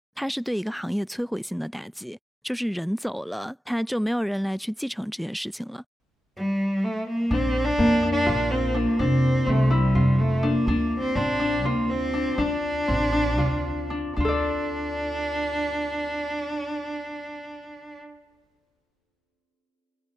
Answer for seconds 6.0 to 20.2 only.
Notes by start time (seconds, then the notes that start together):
6.37 G3
6.84 A3
7.08 A#3
7.31 A#1 C4 D4
7.65 D4
7.78 F2 A#3
8.03 D4
8.13 D4
8.26 A#1 F4
8.51 C4
8.74 A#3 D4
8.99 F1 C4 D4
9.46 C2 A3 C4
9.70 G3 E4
9.95 F1 F4
10.20 A3
10.43 A#3 D4
10.67 D2 D4
11.00 C4
11.16 A1 C4 D4
11.40 D4
11.64 D2 A#3 F4
11.90 C4
12.14 D4
12.38 D2 D4
12.88 A1 C4
13.12 D4
13.38 D2 F4
13.90 D4
14.16 D2 D4 F4
14.25 A4 D5